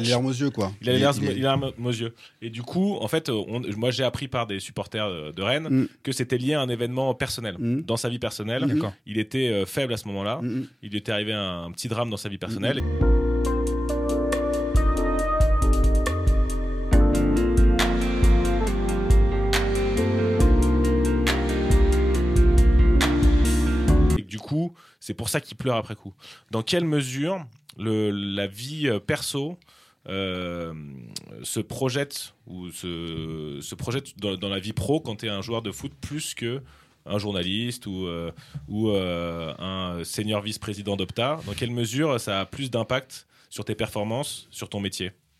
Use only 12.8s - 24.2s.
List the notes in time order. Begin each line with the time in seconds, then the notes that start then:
Already playing: D#2 A#3 D4 F4 A#4
13.00 A#1 C4 D4 F4 A#4, kick
13.45 C5, closed hi-hat
13.67 closed hi-hat
13.89 D5, closed hi-hat
14.09 C4 D4 F4 A4, closed hi-hat
14.32 cross-stick, closed hi-hat
14.53 closed hi-hat
14.75 F1 D#5, kick, closed hi-hat
14.96 C4 D4 F4 A4, closed hi-hat
15.19 closed hi-hat
15.40 F1, kick, closed hi-hat
15.61 C4 D#4 G4 A4, kick, closed hi-hat
15.73 closed hi-hat
15.84 kick, closed hi-hat
15.95 closed hi-hat
16.06 F2, cross-stick, closed hi-hat
16.27 F1, kick, closed hi-hat
16.50 closed hi-hat
16.92 G1 G2 A#3 C4 D4 F4 G#4 D5, kick, closed hi-hat
17.00 A4
17.14 F3, closed hi-hat
17.36 A#1 A#3 F4, closed hi-hat
17.57 G1 F3, kick, closed hi-hat
17.79 A#3, clap, closed hi-hat
18.01 C4, closed hi-hat
18.23 G1 A#3 F4, kick, closed hi-hat
18.45 F3, closed hi-hat
18.60 A4
18.67 G2 G4, closed hi-hat
18.88 F3, closed hi-hat
19.10 G1 A#3, kick, closed hi-hat
19.32 F3 G4
19.53 A#3, clap, closed hi-hat
19.75 C4, closed hi-hat
19.96 G2 A#3 C4 F4 A4 C5, closed hi-hat
20.19 F3
20.39 C2 C3 A#3 D4 D#4 F4 A#4, kick, closed hi-hat
20.62 F3, closed hi-hat
20.84 A#3, closed hi-hat
21.05 F3, closed hi-hat
21.27 A#3 G4, clap, closed hi-hat
21.49 D#4, closed hi-hat
21.70 C2 A#3, kick, closed hi-hat
21.92 F3, closed hi-hat
22.14 C3 F4, closed hi-hat
22.36 C2 F3, kick, closed hi-hat
22.58 A#3, kick, closed hi-hat
22.79 F3, kick
22.95 C#4
23.01 A#3 D4, clap, closed hi-hat
23.23 C2, kick, closed hi-hat
23.44 A#3 D4 D#4 F4, open hi-hat
23.67 F3
23.87 D2 D3 D#3 A3 C4 D4 F#4, kick, closed hi-hat
24.10 F#3, closed hi-hat